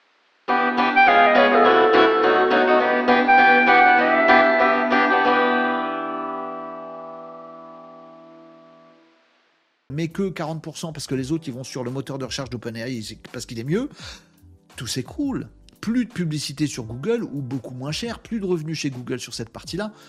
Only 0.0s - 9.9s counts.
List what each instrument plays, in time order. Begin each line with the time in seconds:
0.48 steel-string acoustic guitar E3 B3 D4 G4
0.77 steel-string acoustic guitar E3 B3 D4 G4
0.97 clarinet G5
1.06 steel-string acoustic guitar C#3 G#3 B3 F4 G#4, clarinet F5
1.27 clarinet D#5
1.35 steel-string acoustic guitar C#3 G#3 B3 F4 G#4, clarinet C#5
1.52 steel-string acoustic guitar B3 F4 G#4, clarinet A4
1.64 steel-string acoustic guitar F#2 C3 E3 A3 E4 F#4
1.93 steel-string acoustic guitar F#2 C3 E3 A3 E4 F#4
2.22 steel-string acoustic guitar B2 F#3 A3 D#4 F#4
2.50 steel-string acoustic guitar B2 F#3 A3 D#4 F#4
2.67 steel-string acoustic guitar A3 D#4 F#4
2.79 steel-string acoustic guitar E3 B3 D4 G4
3.08 steel-string acoustic guitar E3 B3 D4 G4
3.28 clarinet G5
3.38 steel-string acoustic guitar E3 B3 D4 G4
3.66 steel-string acoustic guitar E3 B3 D4 G4, clarinet F#5
3.84 steel-string acoustic guitar B3 D4 G4
3.98 steel-string acoustic guitar E3 B3 D4 G4, clarinet E5
4.28 steel-string acoustic guitar E3 B3 D4 G4
4.59 steel-string acoustic guitar E3 B3 D4 G4
4.90 steel-string acoustic guitar E3 B3 D4 G4
5.10 steel-string acoustic guitar B3 D4 G4
5.25 steel-string acoustic guitar E3 B3 D4 G4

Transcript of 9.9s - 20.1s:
mais que 40% parce que les autres, ils vont sur le moteur de recherche d'OpenAI parce qu'il est mieux, tout s'écroule plus de publicité sur Google ou beaucoup moins cher, plus de revenus chez Google sur cette partie-là.